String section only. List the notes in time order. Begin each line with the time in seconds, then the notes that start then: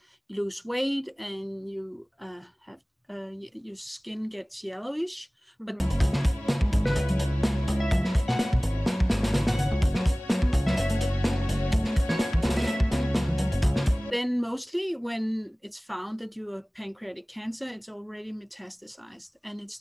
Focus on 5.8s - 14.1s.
Already playing: A3 C#4 E4 C#5
6.01 G#3 C#5
9.82 A3 C#4 F#4
13.63 G#3 E4